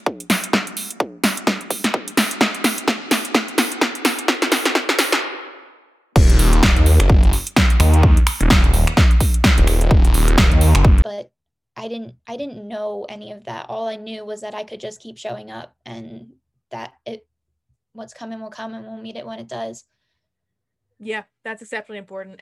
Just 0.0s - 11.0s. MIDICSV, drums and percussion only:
0, 0, Header, 1, 2, 480
1, 0, Start_track
1, 0, Key_signature, -6, "minor"
1, 0, Tempo, 468750
1, 546, Time_signature, 4, 2, 24, 8
1, 11287, End_track
2, 0, Start_track
2, 0, Title_t, "Drums"
2, 65, Note_on_c, 9, 36, 117
2, 168, Note_off_c, 9, 36, 0
2, 207, Note_on_c, 9, 42, 53
2, 306, Note_on_c, 9, 38, 58
2, 306, Note_on_c, 9, 46, 102
2, 309, Note_off_c, 9, 42, 0
2, 408, Note_off_c, 9, 38, 0
2, 408, Note_off_c, 9, 46, 0
2, 447, Note_on_c, 9, 42, 69
2, 545, Note_on_c, 9, 36, 119
2, 546, Note_on_c, 9, 38, 61
2, 549, Note_off_c, 9, 42, 0
2, 648, Note_off_c, 9, 36, 0
2, 648, Note_off_c, 9, 38, 0
2, 687, Note_on_c, 9, 42, 54
2, 786, Note_on_c, 9, 46, 109
2, 790, Note_off_c, 9, 42, 0
2, 888, Note_off_c, 9, 46, 0
2, 927, Note_on_c, 9, 42, 65
2, 1025, Note_on_c, 9, 36, 123
2, 1029, Note_off_c, 9, 42, 0
2, 1128, Note_off_c, 9, 36, 0
2, 1265, Note_on_c, 9, 38, 65
2, 1265, Note_on_c, 9, 46, 108
2, 1368, Note_off_c, 9, 38, 0
2, 1368, Note_off_c, 9, 46, 0
2, 1406, Note_on_c, 9, 42, 64
2, 1505, Note_on_c, 9, 36, 121
2, 1506, Note_on_c, 9, 38, 64
2, 1509, Note_off_c, 9, 42, 0
2, 1608, Note_off_c, 9, 36, 0
2, 1608, Note_off_c, 9, 38, 0
2, 1647, Note_on_c, 9, 42, 37
2, 1745, Note_on_c, 9, 36, 62
2, 1746, Note_on_c, 9, 46, 107
2, 1749, Note_off_c, 9, 42, 0
2, 1848, Note_off_c, 9, 36, 0
2, 1848, Note_off_c, 9, 46, 0
2, 1887, Note_on_c, 9, 38, 60
2, 1887, Note_on_c, 9, 42, 64
2, 1985, Note_on_c, 9, 36, 116
2, 1989, Note_off_c, 9, 38, 0
2, 1989, Note_off_c, 9, 42, 0
2, 2088, Note_off_c, 9, 36, 0
2, 2126, Note_on_c, 9, 42, 53
2, 2225, Note_on_c, 9, 38, 75
2, 2225, Note_on_c, 9, 46, 113
2, 2229, Note_off_c, 9, 42, 0
2, 2328, Note_off_c, 9, 38, 0
2, 2328, Note_off_c, 9, 46, 0
2, 2366, Note_on_c, 9, 42, 66
2, 2465, Note_on_c, 9, 36, 127
2, 2466, Note_on_c, 9, 38, 76
2, 2469, Note_off_c, 9, 42, 0
2, 2568, Note_off_c, 9, 36, 0
2, 2568, Note_off_c, 9, 38, 0
2, 2607, Note_on_c, 9, 42, 52
2, 2706, Note_on_c, 9, 38, 74
2, 2706, Note_on_c, 9, 46, 112
2, 2709, Note_off_c, 9, 42, 0
2, 2808, Note_off_c, 9, 38, 0
2, 2808, Note_off_c, 9, 46, 0
2, 2847, Note_on_c, 9, 42, 64
2, 2945, Note_on_c, 9, 36, 122
2, 2946, Note_on_c, 9, 38, 78
2, 2949, Note_off_c, 9, 42, 0
2, 3047, Note_off_c, 9, 36, 0
2, 3048, Note_off_c, 9, 38, 0
2, 3186, Note_on_c, 9, 38, 81
2, 3186, Note_on_c, 9, 46, 113
2, 3288, Note_off_c, 9, 38, 0
2, 3288, Note_off_c, 9, 46, 0
2, 3327, Note_on_c, 9, 42, 64
2, 3425, Note_on_c, 9, 36, 120
2, 3426, Note_on_c, 9, 38, 84
2, 3429, Note_off_c, 9, 42, 0
2, 3527, Note_off_c, 9, 36, 0
2, 3528, Note_off_c, 9, 38, 0
2, 3567, Note_on_c, 9, 42, 36
2, 3665, Note_on_c, 9, 38, 85
2, 3665, Note_on_c, 9, 46, 111
2, 3669, Note_off_c, 9, 42, 0
2, 3768, Note_off_c, 9, 38, 0
2, 3768, Note_off_c, 9, 46, 0
2, 3806, Note_on_c, 9, 42, 63
2, 3905, Note_on_c, 9, 36, 123
2, 3906, Note_on_c, 9, 38, 83
2, 3909, Note_off_c, 9, 42, 0
2, 4007, Note_off_c, 9, 36, 0
2, 4008, Note_off_c, 9, 38, 0
2, 4047, Note_on_c, 9, 42, 51
2, 4146, Note_on_c, 9, 38, 92
2, 4146, Note_on_c, 9, 46, 115
2, 4149, Note_off_c, 9, 42, 0
2, 4248, Note_off_c, 9, 38, 0
2, 4248, Note_off_c, 9, 46, 0
2, 4287, Note_on_c, 9, 42, 66
2, 4385, Note_on_c, 9, 36, 124
2, 4385, Note_on_c, 9, 38, 90
2, 4389, Note_off_c, 9, 42, 0
2, 4487, Note_off_c, 9, 36, 0
2, 4488, Note_off_c, 9, 38, 0
2, 4527, Note_on_c, 9, 38, 85
2, 4527, Note_on_c, 9, 42, 53
2, 4626, Note_off_c, 9, 38, 0
2, 4626, Note_on_c, 9, 38, 95
2, 4626, Note_on_c, 9, 46, 112
2, 4629, Note_off_c, 9, 42, 0
2, 4728, Note_off_c, 9, 38, 0
2, 4728, Note_off_c, 9, 46, 0
2, 4766, Note_on_c, 9, 38, 85
2, 4766, Note_on_c, 9, 42, 64
2, 4865, Note_off_c, 9, 38, 0
2, 4865, Note_on_c, 9, 36, 127
2, 4865, Note_on_c, 9, 38, 95
2, 4869, Note_off_c, 9, 42, 0
2, 4967, Note_off_c, 9, 36, 0
2, 4968, Note_off_c, 9, 38, 0
2, 5007, Note_on_c, 9, 38, 90
2, 5106, Note_off_c, 9, 38, 0
2, 5106, Note_on_c, 9, 38, 100
2, 5106, Note_on_c, 9, 46, 116
2, 5208, Note_off_c, 9, 38, 0
2, 5208, Note_off_c, 9, 46, 0
2, 5247, Note_on_c, 9, 38, 90
2, 5247, Note_on_c, 9, 42, 65
2, 5349, Note_off_c, 9, 38, 0
2, 5349, Note_off_c, 9, 42, 0
2, 6305, Note_on_c, 9, 36, 119
2, 6306, Note_on_c, 9, 49, 103
2, 6408, Note_off_c, 9, 36, 0
2, 6408, Note_off_c, 9, 49, 0
2, 6447, Note_on_c, 9, 42, 57
2, 6546, Note_on_c, 9, 46, 110
2, 6549, Note_off_c, 9, 42, 0
2, 6648, Note_off_c, 9, 46, 0
2, 6687, Note_on_c, 9, 42, 71
2, 6786, Note_on_c, 9, 36, 123
2, 6787, Note_on_c, 9, 38, 127
2, 6789, Note_off_c, 9, 42, 0
2, 6888, Note_off_c, 9, 36, 0
2, 6889, Note_off_c, 9, 38, 0
2, 6927, Note_on_c, 9, 42, 40
2, 7026, Note_on_c, 9, 46, 106
2, 7029, Note_off_c, 9, 42, 0
2, 7128, Note_off_c, 9, 46, 0
2, 7167, Note_on_c, 9, 26, 75
2, 7167, Note_on_c, 9, 42, 70
2, 7265, Note_on_c, 9, 36, 121
2, 7269, Note_off_c, 9, 26, 0
2, 7269, Note_off_c, 9, 42, 0
2, 7368, Note_off_c, 9, 36, 0
2, 7407, Note_on_c, 9, 42, 40
2, 7506, Note_on_c, 9, 46, 105
2, 7509, Note_off_c, 9, 42, 0
2, 7608, Note_off_c, 9, 46, 0
2, 7647, Note_on_c, 9, 42, 68
2, 7746, Note_on_c, 9, 36, 114
2, 7746, Note_on_c, 9, 38, 124
2, 7749, Note_off_c, 9, 42, 0
2, 7848, Note_off_c, 9, 36, 0
2, 7849, Note_off_c, 9, 38, 0
2, 7886, Note_on_c, 9, 42, 56
2, 7986, Note_on_c, 9, 26, 67
2, 7986, Note_on_c, 9, 46, 114
2, 7989, Note_off_c, 9, 42, 0
2, 8088, Note_off_c, 9, 26, 0
2, 8088, Note_off_c, 9, 46, 0
2, 8126, Note_on_c, 9, 42, 69
2, 8226, Note_on_c, 9, 36, 127
2, 8229, Note_off_c, 9, 42, 0
2, 8328, Note_off_c, 9, 36, 0
2, 8367, Note_on_c, 9, 42, 56
2, 8466, Note_on_c, 9, 26, 82
2, 8466, Note_on_c, 9, 46, 115
2, 8469, Note_off_c, 9, 42, 0
2, 8568, Note_off_c, 9, 26, 0
2, 8568, Note_off_c, 9, 46, 0
2, 8607, Note_on_c, 9, 42, 65
2, 8706, Note_on_c, 9, 36, 126
2, 8706, Note_on_c, 9, 38, 127
2, 8709, Note_off_c, 9, 42, 0
2, 8808, Note_off_c, 9, 36, 0
2, 8809, Note_off_c, 9, 38, 0
2, 8847, Note_on_c, 9, 42, 39
2, 8946, Note_on_c, 9, 46, 109
2, 8949, Note_off_c, 9, 42, 0
2, 9048, Note_off_c, 9, 46, 0
2, 9086, Note_on_c, 9, 26, 75
2, 9086, Note_on_c, 9, 42, 67
2, 9186, Note_on_c, 9, 36, 125
2, 9186, Note_on_c, 9, 38, 66
2, 9189, Note_off_c, 9, 26, 0
2, 9189, Note_off_c, 9, 42, 0
2, 9288, Note_off_c, 9, 36, 0
2, 9289, Note_off_c, 9, 38, 0
2, 9327, Note_on_c, 9, 42, 37
2, 9425, Note_on_c, 9, 46, 112
2, 9426, Note_on_c, 9, 36, 65
2, 9429, Note_off_c, 9, 42, 0
2, 9528, Note_off_c, 9, 36, 0
2, 9528, Note_off_c, 9, 46, 0
2, 9567, Note_on_c, 9, 42, 67
2, 9666, Note_on_c, 9, 36, 117
2, 9666, Note_on_c, 9, 38, 122
2, 9669, Note_off_c, 9, 42, 0
2, 9768, Note_off_c, 9, 36, 0
2, 9769, Note_off_c, 9, 38, 0
2, 9807, Note_on_c, 9, 42, 55
2, 9906, Note_on_c, 9, 26, 66
2, 9906, Note_on_c, 9, 46, 109
2, 9909, Note_off_c, 9, 42, 0
2, 10008, Note_off_c, 9, 26, 0
2, 10008, Note_off_c, 9, 46, 0
2, 10047, Note_on_c, 9, 42, 67
2, 10145, Note_on_c, 9, 36, 127
2, 10149, Note_off_c, 9, 42, 0
2, 10248, Note_off_c, 9, 36, 0
2, 10287, Note_on_c, 9, 42, 54
2, 10386, Note_on_c, 9, 46, 117
2, 10389, Note_off_c, 9, 42, 0
2, 10488, Note_off_c, 9, 46, 0
2, 10527, Note_on_c, 9, 42, 64
2, 10626, Note_on_c, 9, 36, 123
2, 10626, Note_on_c, 9, 38, 126
2, 10629, Note_off_c, 9, 42, 0
2, 10728, Note_off_c, 9, 36, 0
2, 10729, Note_off_c, 9, 38, 0
2, 10767, Note_on_c, 9, 42, 36
2, 10866, Note_on_c, 9, 46, 114
2, 10869, Note_off_c, 9, 42, 0
2, 10968, Note_off_c, 9, 46, 0
2, 11007, Note_on_c, 9, 26, 77
2, 11007, Note_on_c, 9, 42, 64
2, 11105, Note_on_c, 9, 36, 127
2, 11109, Note_off_c, 9, 26, 0
2, 11109, Note_off_c, 9, 42, 0
2, 11208, Note_off_c, 9, 36, 0
2, 11247, Note_on_c, 9, 42, 38
2, 11287, Note_off_c, 9, 42, 0
2, 11287, End_track
0, 0, End_of_file